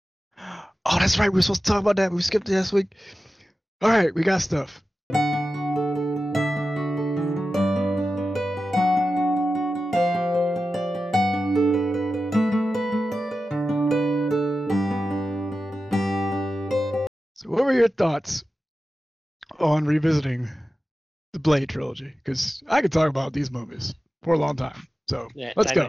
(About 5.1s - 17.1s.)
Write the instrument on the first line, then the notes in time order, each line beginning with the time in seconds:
steel-string acoustic guitar
5.13 D3 F#5
5.33 D4
5.54 F#4
5.76 A4
5.95 A4
6.16 A4
6.35 D3 E5
6.56 D4
6.76 F#4
6.97 A4
7.16 E3
7.36 F#3
7.54 G2 D5
7.76 B3
7.97 D4
8.17 B3
8.35 B4
8.57 G4
8.73 F#3 D4 F#5
8.77 F#4
8.97 D4
9.16 F#4
9.36 F#4
9.55 F#4
9.75 F#4
9.93 F3 G4 C5 F5
10.14 G4
10.34 C5
10.56 G4
10.74 D5
10.95 G4
11.13 G2 F#5
11.33 D4
11.55 A4
11.74 B4
11.94 B4
12.14 B4
12.32 A3 B4 E5
12.52 A3
12.74 B4
12.92 A3
13.12 D5
13.31 B4
13.51 D3
13.69 D4
13.91 B4
14.31 A4
14.70 G2 G4
14.91 B3
15.11 D4
15.52 D4
15.72 D4
15.91 G2 G4
16.32 D4
16.71 C5
16.93 G4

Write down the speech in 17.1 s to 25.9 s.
So, what were your thoughts on revisiting the Blade trilogy? Because I could talk about these movies for a long time. So, Yeah, let's I go.